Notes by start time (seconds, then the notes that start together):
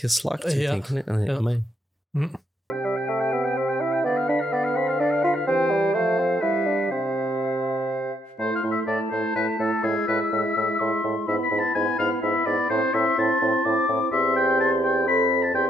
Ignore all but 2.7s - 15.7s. Already playing: C3 G4 G5
2.72 G5
2.84 G3 E5
2.96 G5
3.09 A3 E5
3.20 G5
3.33 B3 E5
3.45 G5
3.57 C4 E5
3.69 G5
3.80 E4 E5
3.93 G5
4.05 D3 B3 B4 D5 F5
4.17 F5
4.29 D4 B5
4.40 F5
4.52 B3 D5
4.64 F5
4.76 C4 B5
4.88 F5
5.00 D4 D5
5.11 F5
5.23 F4 B5
5.35 F5
5.47 E3 C4 G4 C5 G5
5.71 G3
5.94 F3 A3 A4 C5 F5
6.18 C4
6.42 G3 E4 G4 B4 F5
6.66 D4
6.91 C3 C4 G4 C5 E5
8.39 A2 A3 E4 C5 C6
8.56 F5
8.63 A2 A3 E4
8.71 E5
8.86 A2 A3 E4 D5 A5
9.11 A2 A3 E4 C5
9.36 A2 A3 E4 B4
9.59 A2 A3 E4 A4
9.83 A2 G#3 E4 G#4 E6
10.08 A2 G#3 E4 B4
10.32 A2 G#3 E4 E5
10.57 A2 G#3 E4
10.80 A2 G#3 E4 C6
11.04 A2 G#3 E4
11.27 G#2 B3 E4 E5 B5
11.43 B5
11.51 G#2 B3 E4
11.59 A5
11.75 G#2 B3 E4 G#5
11.99 G#2 B3 E4 F5
12.22 G#2 B3 E4 E5 B5
12.46 G#2 B3 E4 D5
12.70 A2 C4 E4 C5 C6
12.93 A2 C4 E4 E5
13.18 A2 C4 E4 A5
13.41 A2 C4 E4
13.65 A2 C4 E4 D6
13.89 A2 C4 E4
14.12 E2 C4 G4 E5 C6
14.36 G5
14.60 A5
14.84 G5
15.06 F2 C4 A4 B5
15.43 A5
15.54 E2 C4 G4 G5 C6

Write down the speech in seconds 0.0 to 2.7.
geslaagd. Eh, ja. Denk nee? Ah, nee, Ja.